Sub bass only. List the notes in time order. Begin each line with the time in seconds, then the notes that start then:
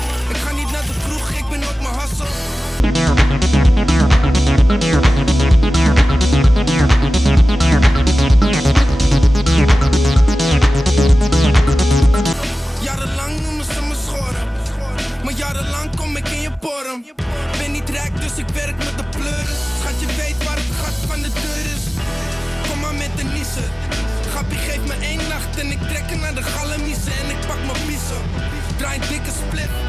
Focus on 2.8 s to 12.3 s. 3.07 C#2
3.42 C#2
3.88 C#2
4.23 C#2
4.58 B1
4.93 C#2
5.28 C#2
5.74 C#2
6.09 C#2
6.44 B1
6.79 C#2
7.14 C#2
7.60 C#2
7.95 C#2
8.30 B1
8.65 C#2
9.00 G#1
9.46 C#2
9.81 C#2
10.16 B1
10.51 C#2
10.86 C#2
11.32 C#2
11.67 C#2
12.02 B1